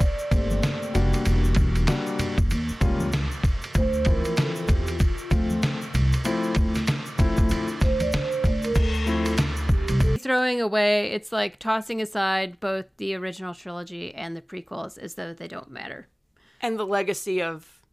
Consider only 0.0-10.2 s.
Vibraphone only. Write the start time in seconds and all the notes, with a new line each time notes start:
Already playing: D5
3.78 C5
4.09 A#4
4.41 A4
4.72 G4
4.91 F4
7.83 C5
8.02 D5
8.45 D5
8.64 A#4
8.77 A4
9.72 G4
10.03 A4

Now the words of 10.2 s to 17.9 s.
throwing away. It's like tossing aside both the original trilogy and the prequels as though they don't matter. and the legacy of